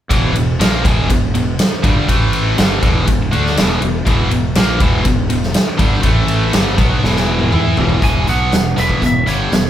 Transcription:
0.10 E1 E2 B2 E3, kick, ride
0.34 E1 E2 B2, ride
0.60 A#1 A#2 F3 A#3, snare, ride
0.84 E1 E2 B2 E3, kick, ride
1.09 E1 E2 B2, kick, ride
1.34 E1 E2 B2, ride
1.59 snare, ride
1.83 G1 G2 D3 G3, kick, ride
2.08 A1 A2 E3 A3, kick, ride
2.33 ride
2.57 G1 G2 D3 G3, snare, ride
2.82 E1 E2 B2 E3, kick, ride
3.07 E1 E2 B2, kick, ride
3.31 D2 D3 A3 D4, ride
3.46 snare
3.57 E1 E2 B2 E3, snare, ride
3.81 E1 E2 B2, ride
4.05 E1 E2 B2 E3, kick, ride
4.30 E1 E2 B2, ride
4.55 A#1 A#2 F3 A#3, snare, ride
4.80 E1 E2 B2 E3, kick, ride
5.04 E1 E2 B2, kick, ride
5.30 E1 E2 B2, ride
5.43 snare
5.54 snare, ride
5.77 G1 G2 D3 G3, kick, ride
6.02 A1 A2 E3 A3, kick, ride
6.28 ride
6.53 G1 G2 D3 G3, snare, ride
6.77 B1 B2 F#3 B3, kick, ride
7.03 E1 E2 B2 E3, snare
7.16 snare
7.40 high tom
7.52 E2 E3 B3 E4, mid tom
7.77 E1 E2 B2 E3, floor tom
7.89 floor tom
8.02 E1 E2 B2 E3 G#5, kick, closed hi-hat
8.27 B1 B2 F#3 B3 F#5, closed hi-hat
8.52 E1 E2 B2, snare, closed hi-hat
8.76 E1 E2 B2 E3 E5, closed hi-hat
8.89 kick
9.02 E1 E2 B2, kick, closed hi-hat
9.06 E5
9.26 G1 G2 D3 G3 C#5, closed hi-hat
9.51 E1 E2 B2, snare, closed hi-hat

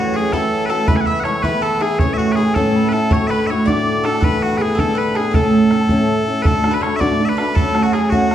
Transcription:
Already playing: A2 E3 F#3 A3 C#4 F#4 F#5
0.13 F#3 A3 C#4 F#4 G#4 G#5
0.32 F#3 A3 C#4 F#4 A4 B5, bodhran
0.37 A5
0.66 A4 B4
0.70 A3 C#4 F#4 A4 A5, bodhran
0.88 E3 G#3 B3 E4 B4 B5, bodhran
0.96 G#5
1.01 F#5
1.06 E5 E6, bodhran
1.20 C#5 F#5
1.25 E3 G#3 B3 E4 C#5 C#6, bodhran
1.43 E3 G#3 B3 E4 B4 B5, bodhran
1.62 A4 B5
1.67 A5
1.80 B3 E4 G#4 G#5, bodhran
1.99 A2 E3 A3 C#4 E4 C#5 C#6, bodhran
2.14 F#4 E5
2.18 F#4, bodhran
2.32 G#4 B4
2.37 E3 A3 C#4 E4 G#4 B5
2.42 G#5
2.55 A2 E3 A3 C#4 E4 A4 A5, bodhran
2.76 B5
2.89 A4 B4, bodhran
2.93 A3 C#4 E4 A4 A5
3.11 D2 A2 D3 A3 D4 F#4 C#5 C#6, bodhran
3.27 B4 E5 B5, bodhran
3.47 D3 D4 C#5 E5 E6
3.51 A3 F#4 C#6
3.66 D2 A2 D3 A3 D4 F#4 D5 D6, bodhran
4.03 A3 D4 F#4 A4, bodhran
4.08 D3
4.21 D3 E3 B3 D4 B4 B5, bodhran
4.25 G#4
4.41 F#4 F#5, bodhran
4.58 D3 B3 D4 G#4 B4 G#5
4.62 G#4
4.75 D4 G#4 A4 A5, bodhran
4.79 D3 E3 B3 A4
4.95 B4 B5
5.15 B3 D4 G#4 G#5, bodhran
5.31 A2 A3 C#4 E4 A4 G#5, bodhran
5.36 A4
5.47 A5
5.52 bodhran
5.71 A3 C#4 E4 A4, bodhran
5.89 A2 A3 C#4 E4 A4, bodhran
6.26 C#4 E4 A4
6.42 D2 A2 A4 B4 A5, bodhran
6.46 D3 A3 D4 F#4 A4
6.63 D3 A3 D4 F#4, bodhran
6.71 B4 B5
6.81 D3 A3 D4 C#5 C#6, bodhran
6.86 F#4
6.96 D5 E5
7.00 D2 A2 D3 A3 D4 F#4 D5 D6, bodhran
7.10 bodhran
7.20 D3 A3 D4 F#4
7.25 B4 E5
7.29 B5
7.37 A3 D4 F#4 B4 B5, bodhran
7.41 D3
7.55 F#3 A3 C#4 F#4 A4 A5, bodhran
7.75 A3 C#4 F#4, bodhran
7.83 F#4 F#5
7.93 F#3 A3 C#4 F#4 G#4 G#5 B5, bodhran
8.03 G#4
8.10 A3 C#4 F#4 F#5, bodhran
8.14 F#3
8.22 bodhran
8.31 bodhran

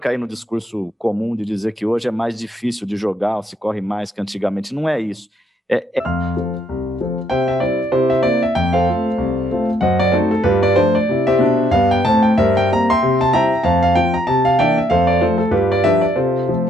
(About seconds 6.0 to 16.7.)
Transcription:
6.05 F2 F5 C6 F6
6.36 F3 C4 A4
6.69 C2
7.01 F3 C4 A4
7.30 C3 C5 E5 G5
7.48 E5
7.60 G3 C4 E4 D5
7.92 C3 E4 G4 C5
8.10 E5
8.23 A#3 C4 E4 D5
8.43 E5
8.55 F2 G5
8.73 A4 C5 F5
8.89 A3 C4 F4
9.18 C2
9.51 A3 C4 F4
9.81 F#2 C5 D#5 F#5
9.99 D5
10.12 A3 C4 D#4 F#4 A4 C5
10.31 A4
10.44 G2 F4 G4 B4
10.63 D5
10.76 F3 A3 D4 C5
10.95 D5
11.09 C3 E4
11.27 G4 C5 E5
11.39 B2 D4
11.71 G2 B3 F5
11.91 G5
12.05 A2 C4 A5
12.23 G5
12.38 G2 A#4 C5 E5
12.57 G5
12.72 G3 A#3 C4 A#5
12.90 E5 G5 C6
13.03 C3
13.21 A5
13.33 G3 C4 E4 E5 G5 A#5
13.63 F2 C5 F5 A5
13.82 F5
13.95 F3 C4 F4 G5
14.14 A#5
14.27 C3 A5
14.45 F5
14.59 E3 A#3 D4 D5 E5 G5
14.78 E5
14.90 F2 A4 C5 F5
15.07 D5
15.21 F3 A3 F4 A4 C5
15.38 A4
15.51 G2 F4 G4 B4
15.72 D5
15.84 F3 G3 D4 G4 B4 E5
16.01 D5
16.16 C3 F4 A4 C5
16.49 F3 A3 C4

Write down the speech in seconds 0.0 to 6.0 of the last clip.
cair no discurso comum de dizer que hoje é mais difícil de jogar, ou se corre mais que antigamente. Não é isso. É,